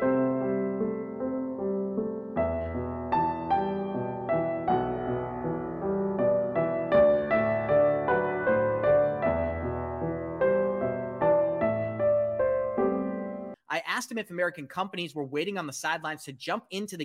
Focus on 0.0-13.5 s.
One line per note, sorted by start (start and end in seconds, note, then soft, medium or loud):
0.00 2.34 C3 medium
0.00 0.41 G3 soft
0.00 0.80 A3 soft
0.00 0.36 C4 medium
0.00 1.95 C5 medium
0.00 2.37 E5 medium
0.00 2.40 F#5 medium
0.41 1.57 G3 soft
0.80 1.96 A3 soft
1.20 2.35 C4 soft
1.58 2.35 G3 soft
1.97 2.36 A3 soft
2.36 4.65 E2 medium
2.36 3.12 E5 medium
2.74 3.93 B2 soft
3.12 4.31 E3 soft
3.12 3.54 A5 medium
3.51 5.04 G3 soft
3.51 4.32 G5 medium
3.94 5.06 B2 soft
4.29 5.42 E3 soft
4.29 4.66 E5 medium
4.68 6.90 B1 medium
4.68 5.49 F#5 medium
5.07 6.17 B2 soft
5.44 6.54 E3 soft
5.82 6.91 G3 medium
6.18 6.92 B2 medium
6.18 6.54 D5 medium
6.55 6.93 E3 medium
6.55 6.91 E5 medium
6.92 9.20 D2 medium
6.92 7.28 D5 medium
7.31 8.46 A2 medium
7.31 7.71 E5 medium
7.69 8.86 D3 medium
7.69 8.10 D5 medium
8.08 9.21 F#3 medium
8.08 8.49 B4 medium
8.47 9.22 A2 soft
8.47 8.83 C5 medium
8.84 9.24 D3 soft
8.84 9.20 D5 medium
9.22 11.58 E2 medium
9.22 10.79 E5 medium
9.62 10.80 B2 soft
10.01 11.20 E3 soft
10.40 11.57 G3 soft
10.40 11.24 C5 medium
10.81 11.58 B2 soft
10.81 11.19 E5 medium
11.21 11.60 E3 soft
11.21 11.62 D5 medium
11.21 11.58 A5 medium
11.61 13.54 A2 medium
11.61 12.02 E5 medium
11.99 12.36 D5 medium
12.39 12.76 C5 medium
12.77 13.54 G3 soft
12.77 13.54 A3 soft
12.77 13.54 B3 soft
12.77 13.54 C4 soft
12.77 13.52 G4 medium